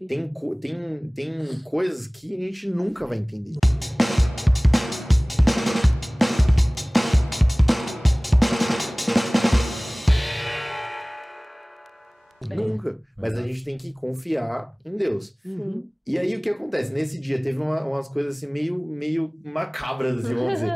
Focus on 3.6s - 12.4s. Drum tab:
CC |----------------|----------------|----------------|----------------|
HH |x-x-o-x-x-x-x-x-|x-x-x-x-x-x-o-x-|x-x-o-x-x-x-x-x-|x-x-x-x-x-x-xxoo|
SD |----oo------o---|----oooo----oo--|----oo------o---|----oooo---oo-oo|
BD |o-----o--o-o----|o--o----o-----oo|o-----o--o-o----|o--o------------|

CC |------x---------|----------------|
HH |----------------|----------------|
SD |o---------------|----------------|
BD |o-----o---------|----------------|